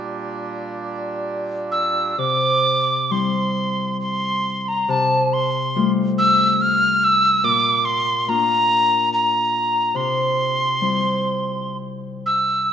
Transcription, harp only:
0, 0, Header, 1, 2, 480
1, 0, Start_track
1, 0, Tempo, 944882
1, 1109, Time_signature, 3, 2, 24, 8
1, 1110, Tempo, 910470
1, 2070, Tempo, 872093
1, 3030, Tempo, 840336
1, 5430, Tempo, 878477
1, 5910, Tempo, 950872
1, 6866, End_track
2, 0, Start_track
2, 0, Title_t, "Harp"
2, 0, Program_c, 0, 46
2, 1108, Note_on_c, 0, 48, 52
2, 1596, Note_on_c, 0, 55, 39
2, 1599, Note_on_c, 0, 60, 35
2, 1603, Note_on_c, 0, 64, 40
2, 2546, Note_off_c, 0, 48, 0
2, 2553, Note_on_c, 0, 48, 57
2, 2583, Note_off_c, 0, 55, 0
2, 3020, Note_off_c, 0, 64, 0
2, 3033, Note_on_c, 0, 55, 42
2, 3037, Note_on_c, 0, 65, 47
2, 3038, Note_on_c, 0, 57, 39
2, 3237, Note_off_c, 0, 60, 0
2, 3993, Note_on_c, 0, 46, 69
2, 4019, Note_off_c, 0, 48, 0
2, 4019, Note_off_c, 0, 55, 0
2, 4027, Note_off_c, 0, 57, 0
2, 4474, Note_on_c, 0, 58, 47
2, 4476, Note_on_c, 0, 62, 41
2, 4478, Note_off_c, 0, 65, 0
2, 4482, Note_on_c, 0, 65, 50
2, 5426, Note_on_c, 0, 48, 57
2, 5455, Note_off_c, 0, 46, 0
2, 5899, Note_on_c, 0, 55, 37
2, 5901, Note_off_c, 0, 65, 0
2, 5903, Note_on_c, 0, 60, 37
2, 5906, Note_on_c, 0, 64, 41
2, 6037, Note_off_c, 0, 62, 0
2, 6245, Note_off_c, 0, 58, 0
2, 6860, Note_off_c, 0, 48, 0
2, 6866, Note_off_c, 0, 55, 0
2, 6866, Note_off_c, 0, 60, 0
2, 6866, Note_off_c, 0, 64, 0
2, 6866, End_track
0, 0, End_of_file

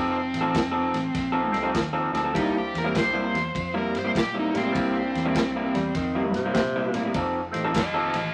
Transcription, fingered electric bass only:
0, 0, Header, 1, 2, 480
1, 0, Start_track
1, 0, Tempo, 598205
1, 1886, Time_signature, 4, 2, 24, 8
1, 6689, End_track
2, 0, Start_track
2, 0, Title_t, "Fingered electric bass"
2, 0, Program_c, 0, 33
2, 0, Note_on_c, 0, 29, 83
2, 266, Note_off_c, 0, 29, 0
2, 269, Note_on_c, 0, 33, 90
2, 435, Note_off_c, 0, 33, 0
2, 444, Note_on_c, 0, 29, 86
2, 747, Note_off_c, 0, 29, 0
2, 753, Note_on_c, 0, 33, 82
2, 917, Note_off_c, 0, 33, 0
2, 924, Note_on_c, 0, 34, 91
2, 1227, Note_off_c, 0, 34, 0
2, 1236, Note_on_c, 0, 36, 83
2, 1398, Note_off_c, 0, 36, 0
2, 1406, Note_on_c, 0, 39, 94
2, 1705, Note_off_c, 0, 39, 0
2, 1710, Note_on_c, 0, 38, 80
2, 1875, Note_off_c, 0, 38, 0
2, 1888, Note_on_c, 0, 36, 73
2, 2189, Note_off_c, 0, 36, 0
2, 2200, Note_on_c, 0, 40, 86
2, 2361, Note_off_c, 0, 40, 0
2, 2368, Note_on_c, 0, 36, 96
2, 2669, Note_off_c, 0, 36, 0
2, 2676, Note_on_c, 0, 40, 77
2, 2839, Note_off_c, 0, 40, 0
2, 2849, Note_on_c, 0, 41, 90
2, 3150, Note_off_c, 0, 41, 0
2, 3166, Note_on_c, 0, 43, 83
2, 3324, Note_off_c, 0, 43, 0
2, 3333, Note_on_c, 0, 46, 80
2, 3632, Note_off_c, 0, 46, 0
2, 3648, Note_on_c, 0, 45, 94
2, 3805, Note_off_c, 0, 45, 0
2, 3813, Note_on_c, 0, 36, 73
2, 4112, Note_off_c, 0, 36, 0
2, 4132, Note_on_c, 0, 40, 87
2, 4287, Note_off_c, 0, 40, 0
2, 4295, Note_on_c, 0, 36, 88
2, 4594, Note_off_c, 0, 36, 0
2, 4610, Note_on_c, 0, 40, 84
2, 4767, Note_off_c, 0, 40, 0
2, 4776, Note_on_c, 0, 41, 85
2, 5075, Note_off_c, 0, 41, 0
2, 5083, Note_on_c, 0, 43, 84
2, 5243, Note_off_c, 0, 43, 0
2, 5255, Note_on_c, 0, 46, 90
2, 5554, Note_off_c, 0, 46, 0
2, 5570, Note_on_c, 0, 45, 79
2, 5727, Note_off_c, 0, 45, 0
2, 5735, Note_on_c, 0, 29, 81
2, 6034, Note_off_c, 0, 29, 0
2, 6053, Note_on_c, 0, 33, 80
2, 6208, Note_off_c, 0, 33, 0
2, 6215, Note_on_c, 0, 29, 82
2, 6514, Note_off_c, 0, 29, 0
2, 6531, Note_on_c, 0, 33, 78
2, 6688, Note_off_c, 0, 33, 0
2, 6689, End_track
0, 0, End_of_file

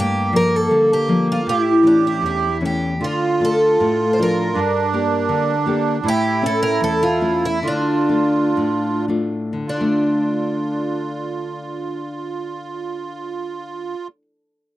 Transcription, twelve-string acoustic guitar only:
0, 0, Header, 1, 2, 480
1, 0, Start_track
1, 0, Key_signature, -1, "minor"
1, 0, Tempo, 761421
1, 922, Time_signature, 2, 2, 24, 8
1, 4296, Tempo, 825309
1, 4776, Tempo, 934579
1, 5256, Tempo, 1094891
1, 5736, Tempo, 1171875
1, 7824, End_track
2, 0, Start_track
2, 0, Title_t, "Twelve-string acoustic guitar"
2, 0, Program_c, 0, 25
2, 0, Note_on_c, 0, 67, 101
2, 209, Note_off_c, 0, 67, 0
2, 229, Note_on_c, 0, 70, 102
2, 353, Note_off_c, 0, 70, 0
2, 353, Note_on_c, 0, 69, 96
2, 585, Note_off_c, 0, 69, 0
2, 588, Note_on_c, 0, 67, 88
2, 798, Note_off_c, 0, 67, 0
2, 831, Note_on_c, 0, 65, 88
2, 938, Note_off_c, 0, 65, 0
2, 941, Note_on_c, 0, 64, 94
2, 1154, Note_off_c, 0, 64, 0
2, 1179, Note_on_c, 0, 62, 84
2, 1294, Note_off_c, 0, 62, 0
2, 1305, Note_on_c, 0, 64, 81
2, 1407, Note_off_c, 0, 64, 0
2, 1424, Note_on_c, 0, 64, 71
2, 1666, Note_off_c, 0, 64, 0
2, 1673, Note_on_c, 0, 67, 74
2, 1915, Note_off_c, 0, 67, 0
2, 1918, Note_on_c, 0, 65, 82
2, 2161, Note_off_c, 0, 65, 0
2, 2173, Note_on_c, 0, 69, 91
2, 2602, Note_off_c, 0, 69, 0
2, 2604, Note_on_c, 0, 72, 58
2, 2639, Note_off_c, 0, 72, 0
2, 2664, Note_on_c, 0, 70, 78
2, 3567, Note_off_c, 0, 70, 0
2, 3835, Note_on_c, 0, 67, 109
2, 4069, Note_off_c, 0, 67, 0
2, 4073, Note_on_c, 0, 69, 103
2, 4175, Note_off_c, 0, 69, 0
2, 4177, Note_on_c, 0, 70, 106
2, 4301, Note_off_c, 0, 70, 0
2, 4309, Note_on_c, 0, 69, 98
2, 4419, Note_on_c, 0, 65, 79
2, 4421, Note_off_c, 0, 69, 0
2, 4662, Note_off_c, 0, 65, 0
2, 4668, Note_on_c, 0, 64, 85
2, 4786, Note_off_c, 0, 64, 0
2, 4794, Note_on_c, 0, 62, 83
2, 5475, Note_off_c, 0, 62, 0
2, 5746, Note_on_c, 0, 62, 78
2, 7552, Note_off_c, 0, 62, 0
2, 7824, End_track
0, 0, End_of_file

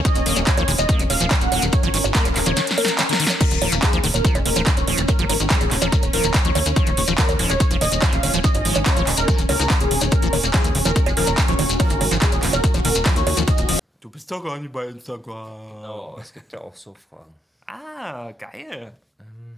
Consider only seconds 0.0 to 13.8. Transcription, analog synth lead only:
0, 0, Header, 1, 2, 480
1, 0, Start_track
1, 0, Key_signature, -6, "minor"
1, 0, Tempo, 419580
1, 57, Time_signature, 4, 2, 24, 8
1, 15781, End_track
2, 0, Start_track
2, 0, Title_t, "Analog synth lead"
2, 0, Program_c, 0, 81
2, 57, Note_on_c, 0, 75, 108
2, 355, Note_off_c, 0, 75, 0
2, 537, Note_on_c, 0, 73, 99
2, 760, Note_off_c, 0, 73, 0
2, 897, Note_on_c, 0, 75, 102
2, 1120, Note_off_c, 0, 75, 0
2, 1257, Note_on_c, 0, 77, 98
2, 1481, Note_off_c, 0, 77, 0
2, 1617, Note_on_c, 0, 78, 98
2, 1840, Note_off_c, 0, 78, 0
2, 1976, Note_on_c, 0, 73, 101
2, 2275, Note_off_c, 0, 73, 0
2, 2457, Note_on_c, 0, 70, 95
2, 2681, Note_off_c, 0, 70, 0
2, 2817, Note_on_c, 0, 73, 97
2, 3041, Note_off_c, 0, 73, 0
2, 3177, Note_on_c, 0, 70, 98
2, 3401, Note_off_c, 0, 70, 0
2, 3538, Note_on_c, 0, 70, 99
2, 3761, Note_off_c, 0, 70, 0
2, 3897, Note_on_c, 0, 70, 105
2, 4195, Note_off_c, 0, 70, 0
2, 4377, Note_on_c, 0, 68, 98
2, 4600, Note_off_c, 0, 68, 0
2, 4737, Note_on_c, 0, 70, 100
2, 4960, Note_off_c, 0, 70, 0
2, 5097, Note_on_c, 0, 70, 98
2, 5320, Note_off_c, 0, 70, 0
2, 5456, Note_on_c, 0, 73, 101
2, 5680, Note_off_c, 0, 73, 0
2, 5816, Note_on_c, 0, 70, 103
2, 6114, Note_off_c, 0, 70, 0
2, 6297, Note_on_c, 0, 68, 98
2, 6520, Note_off_c, 0, 68, 0
2, 6656, Note_on_c, 0, 70, 99
2, 6880, Note_off_c, 0, 70, 0
2, 7016, Note_on_c, 0, 70, 96
2, 7240, Note_off_c, 0, 70, 0
2, 7376, Note_on_c, 0, 73, 98
2, 7600, Note_off_c, 0, 73, 0
2, 7736, Note_on_c, 0, 73, 102
2, 8035, Note_off_c, 0, 73, 0
2, 8217, Note_on_c, 0, 70, 98
2, 8440, Note_off_c, 0, 70, 0
2, 8576, Note_on_c, 0, 73, 99
2, 8800, Note_off_c, 0, 73, 0
2, 8937, Note_on_c, 0, 75, 101
2, 9160, Note_off_c, 0, 75, 0
2, 9297, Note_on_c, 0, 77, 99
2, 9520, Note_off_c, 0, 77, 0
2, 9657, Note_on_c, 0, 75, 104
2, 9955, Note_off_c, 0, 75, 0
2, 10137, Note_on_c, 0, 73, 97
2, 10360, Note_off_c, 0, 73, 0
2, 10497, Note_on_c, 0, 70, 100
2, 10720, Note_off_c, 0, 70, 0
2, 10857, Note_on_c, 0, 70, 98
2, 11080, Note_off_c, 0, 70, 0
2, 11217, Note_on_c, 0, 68, 99
2, 11440, Note_off_c, 0, 68, 0
2, 11577, Note_on_c, 0, 70, 99
2, 11875, Note_off_c, 0, 70, 0
2, 12057, Note_on_c, 0, 68, 95
2, 12281, Note_off_c, 0, 68, 0
2, 12417, Note_on_c, 0, 70, 100
2, 12641, Note_off_c, 0, 70, 0
2, 12777, Note_on_c, 0, 70, 97
2, 13001, Note_off_c, 0, 70, 0
2, 13137, Note_on_c, 0, 73, 100
2, 13360, Note_off_c, 0, 73, 0
2, 13497, Note_on_c, 0, 70, 105
2, 13795, Note_off_c, 0, 70, 0
2, 13977, Note_on_c, 0, 68, 100
2, 14200, Note_off_c, 0, 68, 0
2, 14337, Note_on_c, 0, 70, 99
2, 14560, Note_off_c, 0, 70, 0
2, 14698, Note_on_c, 0, 70, 99
2, 14921, Note_off_c, 0, 70, 0
2, 15057, Note_on_c, 0, 73, 98
2, 15280, Note_off_c, 0, 73, 0
2, 15417, Note_on_c, 0, 75, 104
2, 15715, Note_off_c, 0, 75, 0
2, 15781, End_track
0, 0, End_of_file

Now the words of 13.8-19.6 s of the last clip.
du bist doch gar nicht bei Instagram. genau, es gibt ja auch so Fragen. Ah, geil. Ähm.